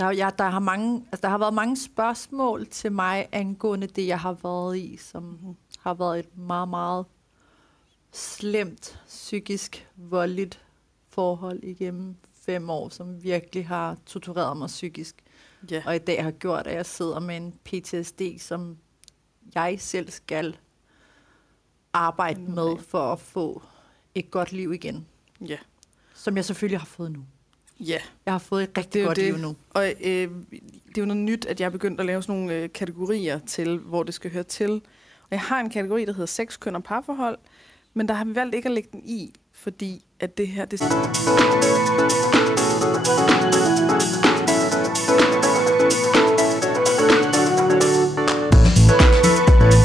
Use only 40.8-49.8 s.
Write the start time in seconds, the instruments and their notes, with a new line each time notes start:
Already playing: ambient pad D3 A3 B3 E4
40.90 synth stab C#4 E4 A4 B4, analog synth pad B4 A5 C#6, closed hi-hat, shaker
41.03 snare, shaker
41.14 closed hi-hat, open hi-hat, shaker
41.27 synth stab C#4 E4 A4 B4, soft synth lead B4, shaker
41.38 snare, closed hi-hat, shaker
41.50 snare, shaker
41.62 synth stab C#4 E4 A4 C#5, open hi-hat, shaker
41.74 soft synth lead B4, shaker
41.86 closed hi-hat, shaker
41.98 synth stab C#4 E4 A4 B4, shaker
42.09 closed hi-hat, open hi-hat, shaker
42.22 snare, shaker
42.32 synth stab C#4 E4 A4 B4, soft synth lead A4, snare, closed hi-hat, shaker
42.46 shaker
42.57 ambient pad F#3, synth stab C#4 F#4 G#4 A4, analog synth pad F#4 G#5 F#6, snare, closed hi-hat, open hi-hat, shaker
42.70 shaker
42.81 synth stab C#4 F#4 G#4 A4, open hi-hat, shaker
42.94 snare, shaker
43.05 soft synth lead B4, closed hi-hat, open hi-hat, shaker
43.17 synth stab C#4 F#4 G#4 A4, soft synth lead F#4, shaker
43.29 snare, shaker
43.41 shaker
43.52 synth stab C#4 F#4 G#4 A4, snare, open hi-hat, shaker
43.65 soft synth lead E4, shaker
43.76 soft synth lead E4, closed hi-hat, shaker
43.89 synth stab C#4 F#4 G#4 A4, snare, shaker
44.00 closed hi-hat, open hi-hat, shaker
44.12 snare, shaker
44.23 synth stab C#4 F#4 G#4 A4, snare, closed hi-hat, shaker
44.37 shaker
44.48 synth stab C#4 E4 A4 E5, analog synth pad B4 A5 C#6, open hi-hat, shaker
44.60 snare, shaker
44.72 synth stab C#4 E4 A4 B4, closed hi-hat, shaker
44.84 snare, shaker
44.95 closed hi-hat, open hi-hat, shaker
45.08 synth stab C#4 E4 A4 B4, soft synth lead B4, shaker
45.19 snare, shaker
45.32 snare, shaker
45.43 synth stab C#4 E4 A4 C#5, snare, open hi-hat, shaker
45.55 soft synth lead B4, snare, closed hi-hat, shaker
45.66 snare, closed hi-hat, shaker
45.79 synth stab C#4 E4 A4 B4, shaker
45.91 closed hi-hat, open hi-hat, shaker
46.03 snare, shaker
46.14 synth stab C#4 E4 A4 B4, soft synth lead A4, snare, shaker
46.27 shaker
46.38 synth stab C#4 E4 A4 E5, snare, open hi-hat, shaker
46.51 shaker
46.61 synth stab D4 F#4 A4 C#5, analog synth pad F#5 C#6 F#6, open hi-hat, shaker
46.74 soft synth lead B4, snare, shaker
46.86 snare, closed hi-hat, open hi-hat, shaker
46.98 synth stab D4 F#4 A4 C#5, soft synth lead A4, snare, closed hi-hat, shaker
47.10 snare, shaker
47.22 shaker
47.33 synth stab D4 F#4 A4 D5, soft synth lead F#4, snare, open hi-hat, shaker
47.46 soft synth lead F#4, snare, shaker
47.57 snare, closed hi-hat, shaker
47.70 synth stab D4 F#4 A4 C#5, snare, shaker
47.80 synth stab D4 F#4 A4 D5, snare, closed hi-hat, open hi-hat, shaker
47.94 snare, shaker
48.17 synth stab D4 F#4 A4 D5
48.29 clap
48.52 fingered electric bass A1, synth stab E4 A4 B4 C#5, ambient pad E4, analog synth pad B4 A5 C#6, kick, closed hi-hat, crash, tambourine, shaker
48.64 snare, closed hi-hat, tambourine, high conga, shaker
48.75 fingered electric bass A1, closed hi-hat, open hi-hat, tambourine, shaker
48.89 synth stab E4 A4 B4 C#5, soft synth lead B4, closed hi-hat, tambourine, shaker
49.00 kick, snare, closed hi-hat, tambourine, shaker
49.06 ambient pad A3
49.12 snare, closed hi-hat, tambourine, shaker
49.24 synth stab E4 A4 B4 E5, closed hi-hat, open hi-hat, tambourine, high conga, shaker
49.36 soft synth lead B4, closed hi-hat, tambourine, shaker
49.47 kick, closed hi-hat, tambourine, shaker
49.60 fingered electric bass A1, synth stab E4 A4 B4 C#5, tambourine, shaker
49.71 closed hi-hat, open hi-hat, tambourine, shaker